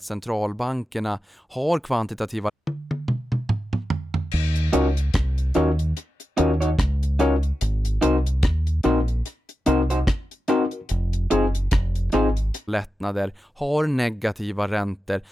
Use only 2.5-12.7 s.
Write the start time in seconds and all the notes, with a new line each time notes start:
2.67 high tom
2.91 high tom
3.08 mid tom
3.32 mid tom
3.49 mid tom
3.73 mid tom
3.90 floor tom
4.14 floor tom
4.31 D#2, crash
4.55 closed hi-hat
4.73 C#2 C#4 D#4 F4 F#4 A#4 C#5, closed hi-hat
4.97 closed hi-hat
5.14 C2, kick, cross-stick, closed hi-hat
5.38 closed hi-hat
5.54 D#2 C#4 D#4 F4 F#4 A#4 C#5, closed hi-hat
5.79 closed hi-hat
5.97 closed hi-hat
6.20 closed hi-hat
6.37 D#2 C#4 D#4 F4 F#4 A#4 C#5, closed hi-hat
6.61 D#4 F#4 C#5, closed hi-hat
6.79 C#2, kick, cross-stick, closed hi-hat
7.03 closed hi-hat
7.19 C#4 D#4 F4 F#4 A#4 C#5, closed hi-hat
7.43 closed hi-hat
7.61 G#1, closed hi-hat
7.85 closed hi-hat
8.01 C2 C4 D#4 F#4 A#4 C5, closed hi-hat
8.26 closed hi-hat
8.43 D#2, kick, cross-stick, closed hi-hat
8.67 closed hi-hat
8.83 A#1 C4 D#4 F#4 A#4 C5, closed hi-hat
9.08 closed hi-hat
9.26 closed hi-hat
9.49 closed hi-hat
9.66 C2 C4 D#4 F#4 A#4 C5, closed hi-hat
9.90 D#4 F#4 C5, closed hi-hat
10.07 kick, cross-stick, closed hi-hat
10.31 closed hi-hat
10.48 C4 D#4 F#4 A#4 C5, closed hi-hat
10.71 F#4 A#4, closed hi-hat
10.89 F1, closed hi-hat
11.13 closed hi-hat
11.30 F#1 C4 D#4 F4 G#4 C5, closed hi-hat
11.55 closed hi-hat
11.71 F1, kick, cross-stick, closed hi-hat
11.95 closed hi-hat
12.12 G#1 C4 D#4 F4 G#4 C5, closed hi-hat
12.37 closed hi-hat
12.54 closed hi-hat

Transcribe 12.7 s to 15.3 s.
lättnader, har negativa räntor,